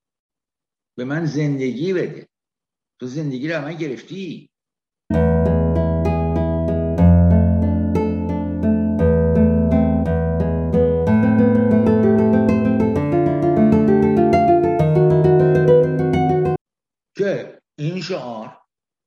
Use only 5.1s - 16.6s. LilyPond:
\new Staff \with { instrumentName = "Nylon-string guitar" } { \time 6/8 \key a \minor \tempo 4. = 64 << { r4. gis'8. r8. | r4. a'8. r8. | r4 c'8 r4 b8 | r2 r16 c''8 r16 |
r2 r16 f''8 r16 | r2 r16 fis''8 r16 | } \\ { e,8 gis8 e'4 e'8 gis8 | f,8 a8 d'4 d'8 a8 | e,8 a8 a8 e,8 gis8 gis8 | a,16 c'16 b16 c'16 a16 a'16 g'16 a'16 c'8 c'16 a'16 |
d16 f'16 e'16 f'16 a16 a'16 g'16 a'16 f'8 f'16 a'16 | dis16 fis'16 e'16 fis'16 bis16 bis'16 b'16 bis'16 fis'8 fis'16 bis'16 | } >> }